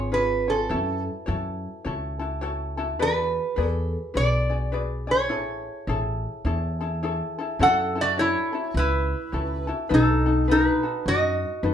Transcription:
Already playing: G#1 F4 G#4 C#5
0.12 F4 G#4 B4 C#5
0.48 F4 G#4 A4 C#5
0.69 F#2 E4 F#4 A4 C#5
1.26 F#2 E4 F#4 A4 C#5
1.85 C#2 E4 F#4 A4 C#5
2.19 E4 F#4 A4
2.41 E4 F#4 A4 C#5
2.77 E4 F#4 A4
2.99 E2 F#4 G#4 B4 D5
3.56 E2 F#4 G#4 B4 D5
3.65 A4
4.14 B1 F#4 G#4 B4 D5
4.50 F#4 G#4 D5
4.72 F#4 G#4 B4 D5
5.07 F#4 G#4 C#5 D5
5.29 A1 E4 G#4 A4 C#5
5.87 A1 E4 G#4 A4 C#5
6.45 E2 E4 G#4 A4 C#5
6.81 E4 G#4 A4
7.03 E4 G#4 A4 C#5
7.39 E4 G#4 A4
7.59 F#2 E4 F#4 A4 C#5 F#5
7.95 E4 F#4 A4
8.01 F#4 D5
8.18 E4 F#4 A4 C#5
8.53 E4 F#4 A4
8.74 C#2 B4
8.79 E4
9.32 C#2 E4 F#4 A4 C#5
9.67 E4 F#4 A4
9.89 B1 D#4 F#4 A4 B4
9.94 D#4 A4
10.26 D#4 F#4 A4
10.48 D#4 F#4 A4 B4
10.83 D#4 F#4 A4
11.06 F#2 F#4 D#5
11.63 F#2 D#4 F#4 A4 B4

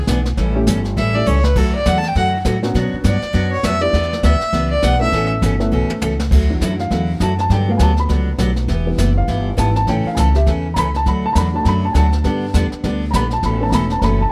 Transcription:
0.07 B1 E3 B3 D4 G#4, kick, snare, hi-hat pedal
0.25 snare
0.37 A1 E3 G3 C#4 E4 A4, brush sweep, kick, snare
0.55 G3 A3 C#4 E4 G4
0.67 G1 E3 G3 C#4 E4 A4, kick, snare, hi-hat pedal
0.85 snare
0.97 A1 E3 G3 C#4 E4 A4 E5, brush sweep, kick, snare
1.14 G3 A3 C#4 E4 G4 D5
1.26 C#2 E3 G3 C#4 E4 A4 C#5, hi-hat pedal
1.44 B4, snare
1.55 D2 D3 F#3 A3 E4 F#4 A4, brush sweep, kick, snare, crash
1.75 D5
1.85 E2 D3 F#3 A3 E4 F#4 F#5, kick, snare, hi-hat pedal
1.98 A5
2.03 snare
2.07 G5
2.15 F#2 D3 F#3 A3 E4 F#4 F#5, brush sweep, kick, snare
2.45 A2 D3 F#3 A3 E4 F#4, kick, snare, hi-hat pedal
2.63 F#3 B3 C#4 D4 F#4, snare
2.74 B2 F#3 B3 D4 F#4 C#5, brush sweep, kick, snare
2.93 muted upright bass stroke
3.04 G2 B2 F#3 B3 D4 F#4 C#5 D5, kick, snare, hi-hat pedal
3.22 muted upright bass stroke, snare
3.33 F#2 B2 F#3 B3 D4 F#4 C#5, brush sweep, kick, snare
3.52 C#5
3.63 F2 B2 F#3 B3 D4 F#4 C#5 E5, kick, snare, hi-hat pedal
3.81 G3 B3 D4 E4 G4 D5
3.93 E2 E3 B3 D4 G4, brush sweep, kick, snare
4.03 snare
4.13 snare
4.23 D2 E3 B3 D4 G4 E5, kick, snare, hi-hat pedal
4.41 muted upright bass stroke, snare
4.53 C#2 E3 B3 D4 G4, brush sweep, kick, snare
4.71 D5
4.82 B1 E3 B3 D4 G4 F#5, kick, snare, hi-hat pedal
5.00 A3 B3 C#4 E4 A4 E5
5.12 A1 B2 E3 A3 C#4 A4, brush sweep, kick, snare
5.42 G1 B2 E3 A3 C#4 A4, kick, snare, hi-hat pedal
5.60 A3 B3 C#4 E4 A4, snare
5.72 B1 B2 E3 A3 C#4 A4
5.90 muted upright bass stroke, high tom
6.01 C#2 B2 E3 A3 C#4 A4, hi-hat pedal, high tom
6.20 snare
6.31 D2 D3 F#3 A3 E4 F#4, brush sweep, kick, snare, crash
6.49 E3 F#3 D4
6.61 F#2 D3 F#3 A3 E4 F#4, kick, snare, hi-hat pedal
6.79 F5, snare
6.91 E2 D3 F#3 A3 E4 F#4, brush sweep, kick, snare
7.20 F#2 D3 F#3 A3 E4 F#4 A5, kick, snare, hi-hat pedal
7.38 A5, snare
7.50 G2 D3 F#3 B3 D4 G4 G5, brush sweep, kick, snare
7.68 F#3 A3 B3 F5
7.77 D2 D3 F#3 B3 D4 G4 G#5, kick, snare, hi-hat pedal
7.82 A5
7.97 B5, snare
8.09 C#2 D3 F#3 B3 D4 G4, brush sweep, kick, snare
8.38 B1 D3 F#3 B3 D4 G4, kick, snare, hi-hat pedal
8.56 snare
8.68 E1 E3 B3 E4 G4, brush sweep, kick, snare
8.86 E3 G3 B3
8.98 F#1 E3 B3 E4 G4, kick, snare, hi-hat pedal
9.18 F5
9.28 G1 E3 B3 E4 G4, brush sweep, kick, snare
9.57 G#1 E3 G3 B3 E4 G4 A5, kick, snare, hi-hat pedal
9.75 A5, snare
9.87 A1 C#3 E3 A3 C#4 A4 G5, brush sweep, kick, snare
10.05 F5, muted upright bass stroke
10.15 C#2 C#3 E3 A3 C#4 A4 G#5, kick, snare, hi-hat pedal
10.19 A5
10.35 G4 E5, snare
10.46 E2 C#3 E3 A3 C#4 A4, brush sweep, kick, snare
10.74 C#2 C#3 E3 A3 C#4 A4 A#5, kick, snare, hi-hat pedal
10.78 B5
10.94 A5, snare
11.06 D2 D3 F#3 A3 D4 F#4 B5, brush sweep, kick, snare
11.26 A5
11.33 E2 D3 F#3 A3 A#5, kick, snare, hi-hat pedal
11.37 D4 F#4 B5
11.54 F#3 A3 D4 A5
11.63 F#2 D3 F#3 A3 D4 F#4 A#5, brush sweep, kick, snare
11.68 B5
11.85 A5
11.92 D2 D3 F#3 A3 D4 F#4 G#5, kick, snare, hi-hat pedal
11.97 A5
12.12 snare
12.24 G2 D3 G3 B3 D4 G4, brush sweep, kick, snare
12.54 E2 D3 G3 B3 D4 G4, kick, snare, hi-hat pedal
12.72 muted upright bass stroke, snare
12.84 D2 D3 G3 B3 D4 G4, brush sweep, kick, snare
13.11 A#1 D3 G3 A#5, kick, snare, hi-hat pedal
13.15 B3 D4 G4 B5
13.31 A5, snare
13.43 A1 B2 E3 A3 C#4 A4 B5, brush sweep, kick, snare
13.61 A3 B3 C#4 A5
13.70 E1 B2 E3 A#5, kick, snare, hi-hat pedal
13.74 A3 C#4 A4 B5
13.90 A5, snare
13.99 F#1 B2 E3 A3 B3 C#4 A#5, brush sweep, kick, snare
14.03 C#4 A4 B5
14.21 A5

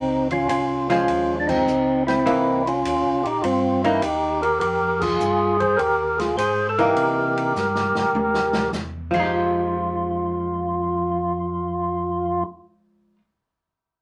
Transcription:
Already playing: C#2 C4 D#4
0.30 C#4 F4, kick, ride
0.49 C2 C#4 F4, kick, hi-hat pedal, ride
0.90 F3 G#3 C#4 F4, snare, ride
1.08 D#2, kick, ride
1.40 D4
1.47 C4 D#4, kick, crash
1.68 C#2, hi-hat pedal
2.07 C4 E4, snare, ride
2.26 C2 E3 A#3 D#4, kick, ride
2.66 C#4 F4, ride
2.84 D#2, kick, hi-hat pedal, ride
3.05 C2
3.24 A#1 D#4 G4, ride
3.42 G2 C4 F4, kick, ride
3.83 E3 A#3 C#4 D#4 E4, ride
4.02 D#2 D#4 G4, kick, hi-hat pedal, ride
4.42 G4 A#4, ride
4.60 F2 G4 A#4, kick, ride
5.00 F4 G#4, kick, crash
5.20 G2, hi-hat pedal
5.60 G#4 C5, kick, ride
5.77 D#2 G4 A#4, kick, ride
6.18 F4 G#4, snare, ride
6.37 G#2 G#4 C5, kick, hi-hat pedal, ride
6.69 A4
6.78 E3 A#3 D#4 G4 A#4, ride
6.96 C3, kick, ride
7.37 ride
7.55 G2, snare, hi-hat pedal
7.75 snare
7.95 G2, snare
8.13 D#2, high tom
8.34 snare
8.53 snare
8.72 E2, snare, hi-hat pedal
9.11 F2 F3 F4, kick, crash
9.15 G#3
9.19 D#4 G4

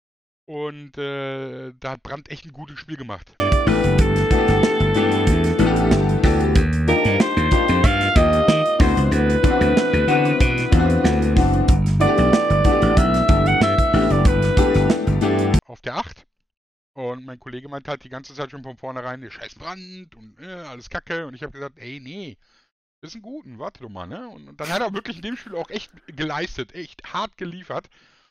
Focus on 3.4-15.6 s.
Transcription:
Already playing: E3 A3 B3 D4 G4 D5
3.52 kick, closed hi-hat
3.66 A1 E3 A3 B3 D4 G4 B4, open hi-hat
3.84 F#1, closed hi-hat
3.98 G1 A4, kick, closed hi-hat
4.16 snare, closed hi-hat
4.31 E3 A3 B3 D4 F#4, kick, closed hi-hat
4.38 G4
4.48 G1, snare, closed hi-hat
4.63 snare
4.80 G1, closed hi-hat
4.95 G2 E3 A3 B3 D4 G4, closed hi-hat
5.12 closed hi-hat
5.27 E2, kick, closed hi-hat
5.44 snare, closed hi-hat
5.58 A1 E3 A3 B3 D4 F#4, closed hi-hat
5.66 G4
5.76 closed hi-hat
5.91 G1 A5, snare
6.09 closed hi-hat
6.23 D2 E3 A3 B3 D4 G4 E5, kick, snare, open hi-hat
6.41 closed hi-hat
6.55 D#2, kick, closed hi-hat
6.73 closed hi-hat
6.87 F3 A#3 D4 D#4 G4 A#4, closed hi-hat
7.05 G2, closed hi-hat
7.20 C5, snare
7.37 D#2, closed hi-hat
7.51 F3 A#3 D4 D#4 G4, kick, closed hi-hat
7.68 F2, closed hi-hat
7.84 G2 F5, kick, closed hi-hat
8.01 snare, closed hi-hat
8.15 D#2 F3 A#3 D#4 F4 G4 D#5, kick, closed hi-hat
8.33 closed hi-hat
8.48 D#3, snare
8.66 closed hi-hat
8.79 D2 E3 B3 C4 D4 F#4 C5, kick, snare, open hi-hat
8.97 C#2, closed hi-hat
9.06 C5
9.11 D2 B4, closed hi-hat
9.30 closed hi-hat
9.43 E3 B3 C4 D4 E4, kick, closed hi-hat
9.51 F#4
9.61 D2, closed hi-hat
9.77 snare
9.93 D2, closed hi-hat
10.07 D3 E3 B3 C4 D4 F#4, closed hi-hat
10.25 closed hi-hat
10.40 B2, kick, closed hi-hat
10.58 snare, closed hi-hat
10.71 E2 E3 B3 C4 D4 F4, kick, closed hi-hat
10.79 F#4
10.90 closed hi-hat
11.04 D2, snare
11.22 closed hi-hat
11.36 F#1 E3 B3 C4 D4 F#4, kick, snare, open hi-hat
11.54 closed hi-hat
11.68 G1, kick, closed hi-hat
11.86 snare, closed hi-hat
11.99 E3 A3 B3 D4 F#4 D5, closed hi-hat
12.07 G4
12.18 B1, closed hi-hat
12.33 snare
12.50 G1, closed hi-hat
12.64 E3 A3 B3 D4 F#4, kick, closed hi-hat
12.72 G4
12.82 A1, closed hi-hat
12.97 B1 E5, kick, closed hi-hat
13.14 snare, closed hi-hat
13.28 G1 E3 A3 B3 D4 G4, kick, closed hi-hat
13.46 F#5, closed hi-hat
13.61 G2 E5, snare
13.78 kick, closed hi-hat
13.93 A1 E3 A3 B3 D4 G4, open hi-hat
14.10 F#1 D5, closed hi-hat
14.25 G1 B4, kick, closed hi-hat
14.42 snare, closed hi-hat
14.57 E3 A3 B3 D4 G4, kick, closed hi-hat
14.74 G1, snare, closed hi-hat
14.90 snare
15.07 G1, closed hi-hat
15.21 G2 E3 A3 B3 D4 G4, closed hi-hat
15.39 closed hi-hat
15.54 E2, kick, closed hi-hat

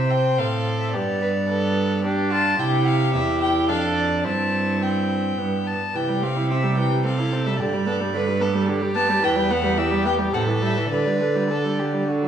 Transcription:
Already playing: C3 C4 C5 E5
0.10 G5
0.38 A2 A4 F5
0.80 E5
0.93 G2 B3 G4 D5
1.22 B4
1.49 B3 A4
2.04 D4 G4
2.31 F4 A5
2.59 C3 E4 G4 G5
2.86 F5
3.14 E2 E4 E5
3.41 G5
3.68 F2 D4 A4 F5
3.96 D5
4.24 G2 C4 E4 A5
4.81 C4 G5
5.38 G2 B3
5.67 A5
5.94 C3 E3 G4 G5
6.09 G3
6.22 C4 F5
6.36 E4
6.50 C4 E5
6.64 G3
6.77 E3 G5
6.91 G3
7.05 C4 A4 F5
7.19 E4
7.33 C4
7.46 G3 E5
7.59 G2 D3 G4 D5
7.74 G3
7.87 B3 A4
8.00 G3
8.14 D3 B4
8.28 G3
8.41 B3 A4
8.55 G3
8.68 D3 G4
8.82 G3
8.96 B3 A5
9.09 G3
9.22 E2 E3 B4 G5
9.36 G3
9.50 B3 F#5
9.64 G3
9.77 E3 G4 E5
9.91 G3
10.05 B3 G5
10.19 G3
10.33 A2 C3 A4 F#5
10.48 E3
10.62 G3 E5
10.76 E3
10.91 D3 B4 D5
11.06 G3
11.21 D3
11.35 G3
11.50 D3 A4
11.65 G3
11.79 D3 G4
11.94 G3
12.08 D3 F#4
12.23 F#3

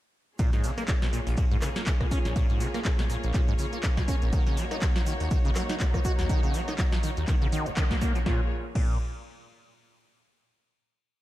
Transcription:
0.39 A#2 A#3 F4 G#4 C#5, kick, closed hi-hat, ride, shaker
0.53 G#2, snare, closed hi-hat, shaker
0.64 C#3, snare, open hi-hat, shaker
0.78 A#3, cross-stick, snare, closed hi-hat, shaker
0.88 C#3, kick, snare, clap, closed hi-hat, ride, shaker
1.02 B2, snare, closed hi-hat, shaker
1.13 A#2, open hi-hat, shaker
1.27 A#1, closed hi-hat, shaker
1.37 A#2, kick, closed hi-hat, ride, shaker
1.51 G#2, closed hi-hat, shaker
1.62 C#3, cross-stick, clap, open hi-hat, shaker
1.76 A#3, snare, closed hi-hat, shaker
1.86 C#3, kick, snare, clap, closed hi-hat, ride, shaker
2.01 B2, kick, cross-stick, closed hi-hat, shaker
2.11 C#4, kick, open hi-hat, shaker
2.25 A#1, snare, closed hi-hat, shaker
2.36 A#2, kick, closed hi-hat, ride, shaker
2.49 G#2, closed hi-hat, shaker
2.60 C#3, snare, open hi-hat, shaker
2.74 A#3, cross-stick, snare, closed hi-hat, shaker
2.85 C#3, kick, snare, clap, closed hi-hat, ride, shaker
2.99 B2, snare, closed hi-hat, shaker
3.10 A#2, open hi-hat, shaker
3.23 A#1, closed hi-hat, shaker
3.34 A#2, kick, clap, closed hi-hat, ride, shaker
3.48 G#2, closed hi-hat, shaker
3.58 C#3, open hi-hat, shaker
3.73 A#3, closed hi-hat, shaker
3.83 C#3, kick, cross-stick, snare, clap, closed hi-hat, ride, shaker
3.97 B2, kick, snare, closed hi-hat, shaker
4.08 C#4, kick, open hi-hat, shaker
4.22 A#1, snare, closed hi-hat, shaker
4.32 D#3 D#4 F#4, kick, closed hi-hat, ride, shaker
4.46 C#3, snare, closed hi-hat, shaker
4.57 F#3, snare, open hi-hat, shaker
4.71 D#4, cross-stick, snare, closed hi-hat, shaker
4.81 F#3, kick, snare, clap, closed hi-hat, ride, shaker
4.96 F3, snare, closed hi-hat, shaker
5.06 D#3, open hi-hat, shaker
5.20 D#2, closed hi-hat, shaker
5.31 D#3, kick, closed hi-hat, ride, shaker
5.45 C#3, closed hi-hat, shaker
5.55 F#3, cross-stick, clap, open hi-hat, shaker
5.69 D#4, snare, closed hi-hat, shaker
5.80 F#3, kick, snare, clap, closed hi-hat, ride, shaker
5.94 F3, kick, cross-stick, closed hi-hat, shaker
6.04 F#4, kick, open hi-hat, shaker
6.19 D#2, snare, closed hi-hat, shaker
6.29 D#3, kick, closed hi-hat, ride, shaker
6.43 C#3, closed hi-hat, shaker
6.54 F#3, snare, open hi-hat, shaker
6.67 D#4, cross-stick, snare, closed hi-hat, shaker
6.78 F#3, kick, snare, clap, closed hi-hat, ride, shaker
6.91 F3, snare, closed hi-hat, shaker
7.03 D#3, open hi-hat, shaker
7.17 D#2, closed hi-hat, shaker
7.27 D#3, kick, clap, closed hi-hat, ride, shaker
7.42 C#3, closed hi-hat, shaker
7.52 D#3, open hi-hat, shaker
7.66 D#2, closed hi-hat, shaker
7.77 D#3, kick, cross-stick, snare, clap, closed hi-hat, ride, shaker
7.90 A#3, kick, snare, closed hi-hat, shaker
8.01 A#3, kick, open hi-hat, shaker
8.15 F3, snare, closed hi-hat, shaker
8.26 A#2 A#3 F4 G#4 C#5, kick, snare
8.75 A#2, kick, crash

